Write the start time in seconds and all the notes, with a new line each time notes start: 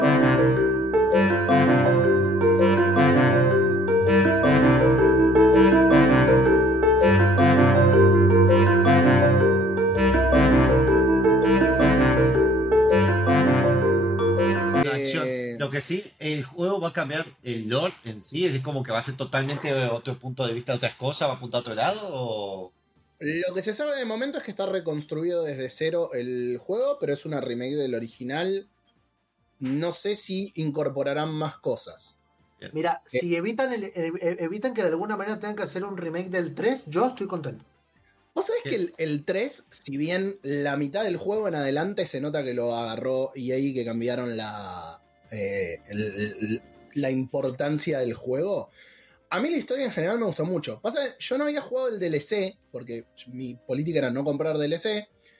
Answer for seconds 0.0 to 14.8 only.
Already playing: C2
0.01 D3 C4 E4 D5 D6
0.20 C3 D4 E4
0.38 E4 A#4 C5
0.56 E4 G4 G6
0.75 E4
0.93 A4
1.12 G2 G3 F4 C5
1.30 F4 G6
1.49 D3 C4 F4 F5 D6
1.67 C3 D4 F4
1.85 F4 C5 D5
2.04 F4 G4 G6
2.22 F4
2.41 F4 A#4
2.59 G3 F4 C5
2.77 F4 G6
2.96 D3 C4 F4 F5 D6
3.14 C3 D4 F4
3.32 F4 C5 D5
3.51 F4 G4 G6
3.69 F4
3.88 A#4
4.06 C2 G3 E4 A#4
4.25 E4 G6
4.43 D3 C4 E4 D5 D6
4.61 C3 D4 E4
4.80 E4 A#4 C5
4.98 E4 G4 A4 G6
5.17 E4
5.35 E4 A4
5.54 G3 E4 A#4
5.72 E4 G6
5.90 D3 C4 E4 D5 D6
6.09 C3 D4 E4
6.27 E4 A#4 C5
6.46 E4 G4 A4 G6
6.65 E4
6.83 A4
7.01 G2 G3 F4 C5
7.19 F4 G6
7.38 D3 C4 F4 F5 D6
7.56 C3 D4 F4
7.75 F4 C5 D5
7.93 F4 G4 A#4 G6
8.12 F4
8.30 F4 A#4
8.48 G3 F4 C5
8.67 F4 G6
8.85 D3 C4 F4 F5 D6
9.04 C3 D4 F4
9.22 F4 C5 D5
9.40 F4 G4 A#4 G6
9.59 F4
9.77 A#4
9.95 C2 G3 E4 A#4
10.14 E4 G6
10.32 D3 C4 E4 D5 D6
10.51 C3 D4 E4
10.69 E4 A#4 C5
10.87 E4 G4 A4 G6
11.06 E4
11.24 E4 A4
11.42 G3 E4 A#4
11.61 E4 G6
11.79 D3 C4 E4 D5 D6
11.98 C3 D4 E4
12.16 E4 A#4 C5
12.35 E4 G4 A4 G6
12.53 E4
12.72 A4
12.90 G2 G3 F4 C5
13.08 F4 G6
13.27 D3 C4 F4 F5 D6
13.45 C3 D4 F4
13.64 F4 C5 D5
13.82 F4 G4 A#4 G6
14.00 F4
14.19 F4 A#4 D6
14.37 G3 F4 C5
14.55 F4 G6
14.74 D3 C4 F4 F5 D6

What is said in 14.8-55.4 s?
Eh, acción. Lo que sí, el juego va a cambiar el lore en sí. Es como que va a ser totalmente otro punto de vista de otras cosas. ¿Va a apuntar a otro lado? O... Lo que se sabe de momento es que está reconstruido desde cero el juego, pero es una remake del original. No sé si incorporarán más cosas. Mira, si evitan, el- evitan que de alguna manera tengan que hacer un remake del 3, yo estoy contento. Vos sabés ¿Qué? que el, el 3, si bien la mitad del juego en adelante se nota que lo agarró EA y que cambiaron la, eh, el- la importancia del juego, a mí la historia en general me gustó mucho. Pasa yo no había jugado el DLC, porque mi política era no comprar DLC,